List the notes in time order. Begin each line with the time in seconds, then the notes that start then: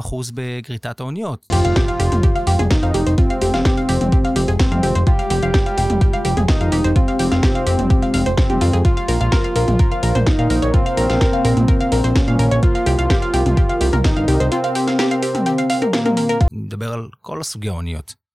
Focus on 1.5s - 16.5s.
Already playing: G#3 F4 G4, impact
1.52 F1 G4, open hi-hat
1.65 F1 F5, closed hi-hat
1.76 G4, kick, snare, closed hi-hat
1.88 F5, closed hi-hat
2.00 F1 G4, open hi-hat
2.12 F1, closed hi-hat, mid tom
2.23 G4, kick, closed hi-hat
2.36 F5, closed hi-hat
2.47 F1 G4, open hi-hat
2.59 F1 G#4, closed hi-hat, mid tom
2.71 D#4, kick, snare, closed hi-hat
2.83 F2 F5, closed hi-hat
2.94 F1 G4, open hi-hat
3.06 F1 C5, closed hi-hat
3.18 C4 F4, kick, closed hi-hat
3.30 F5, closed hi-hat
3.41 F1 G4, open hi-hat
3.54 F1 F5, snare, closed hi-hat
3.65 G4, kick, snare, closed hi-hat
3.77 F5, closed hi-hat
3.89 F1 G4, open hi-hat
4.01 F1, closed hi-hat, mid tom
4.12 G4, kick, closed hi-hat
4.25 F5, closed hi-hat
4.36 F1 G4, open hi-hat
4.48 F1 G#4, closed hi-hat
4.60 C4, kick, snare, closed hi-hat
4.72 F2 F5, closed hi-hat, mid tom
4.83 F1 G4, open hi-hat
4.95 F1 C5, closed hi-hat
5.07 F4 G4, kick, closed hi-hat
5.19 F5, closed hi-hat
5.30 F1 G4, open hi-hat
5.43 F1 F5, closed hi-hat
5.54 G4, kick, snare, closed hi-hat
5.66 F5, closed hi-hat
5.78 F1 G4, open hi-hat
5.90 F1, closed hi-hat, mid tom
6.01 G4, kick, closed hi-hat
6.13 F5, closed hi-hat
6.25 F1 G4, open hi-hat
6.37 F1 G#4, closed hi-hat, mid tom
6.49 D#4, kick, snare, closed hi-hat
6.61 F2 F5, closed hi-hat
6.72 F1 G4, open hi-hat
6.84 F1 C5, closed hi-hat
6.96 C4 F4, kick, closed hi-hat
7.08 F5, closed hi-hat
7.19 F1 G4, open hi-hat
7.32 F1 F5, snare, closed hi-hat
7.43 G4, kick, snare, closed hi-hat
7.55 F5, closed hi-hat
7.67 F1 G4, open hi-hat
7.79 F1, closed hi-hat, mid tom
7.90 G4, kick, closed hi-hat
8.02 F5, closed hi-hat
8.14 F1 F5, open hi-hat
8.26 F1 C5, closed hi-hat
8.37 C4 G5, kick, snare, closed hi-hat
8.50 F1 G4, closed hi-hat, mid tom
8.61 F2 F4, open hi-hat
8.73 F2 G#4, closed hi-hat
8.85 A#3 F4 A#4 C5, kick, closed hi-hat
8.97 F5, closed hi-hat
9.08 A#1 A#4, open hi-hat
9.21 A#1 F5, closed hi-hat
9.32 A#4, kick, snare, closed hi-hat
9.44 F5, closed hi-hat
9.56 A#1 A#4, open hi-hat
9.68 A#1, closed hi-hat, mid tom
9.79 A#4, kick, closed hi-hat
9.91 F5, closed hi-hat
10.03 A#1 A#4, open hi-hat
10.15 A#1 C5, closed hi-hat, mid tom
10.26 D#4, kick, snare, closed hi-hat
10.39 A#2 F5, closed hi-hat
10.50 A#1 A#4, open hi-hat
10.62 A#1 C#5, closed hi-hat
10.74 C4 F4, kick, closed hi-hat
10.86 F5, closed hi-hat
10.97 A#1 A#4, open hi-hat
11.10 A#1 F5, snare, closed hi-hat
11.21 A#4, kick, snare, closed hi-hat
11.33 F5, closed hi-hat
11.45 A#1 A#4, open hi-hat
11.57 A#1, closed hi-hat, mid tom
11.68 A#4, kick, closed hi-hat
11.80 F5, closed hi-hat
11.92 A#1 A#4, open hi-hat
12.04 A#1 C5, closed hi-hat
12.15 C#4, kick, snare, closed hi-hat
12.28 A#2 F5, closed hi-hat, mid tom
12.39 A#1 A#4, open hi-hat
12.51 A#1 C#5, closed hi-hat
12.63 C4 F4 G4 A#4 F5, kick, closed hi-hat
12.75 F5, closed hi-hat
12.86 C2 G4, open hi-hat
12.99 C2 F5, closed hi-hat
13.10 G4, kick, snare, closed hi-hat
13.22 F5, closed hi-hat
13.34 C2 G4, open hi-hat
13.46 C2, closed hi-hat, mid tom
13.57 G4, kick, closed hi-hat
13.69 F5, closed hi-hat
13.81 C2 G4, open hi-hat
13.93 C2 A#4, closed hi-hat, mid tom
14.04 D#4, kick, snare, closed hi-hat
14.17 G1 F5, closed hi-hat
14.28 C2 G4, open hi-hat
14.40 C2 C5, closed hi-hat
14.52 C4 F4, closed hi-hat
14.64 F5, closed hi-hat
14.75 G4, open hi-hat
14.88 F5, snare, closed hi-hat
14.99 G4, snare, closed hi-hat
15.11 F5, closed hi-hat
15.23 G4, open hi-hat
15.35 closed hi-hat, mid tom
15.46 G4, closed hi-hat
15.58 F5, closed hi-hat
15.70 F5, open hi-hat
15.82 A#4, closed hi-hat, mid tom
15.93 A#3, snare, closed hi-hat
16.06 A#4, closed hi-hat, mid tom
16.17 A#4, open hi-hat
16.29 A#4, closed hi-hat
16.41 G#3 F4, kick, closed hi-hat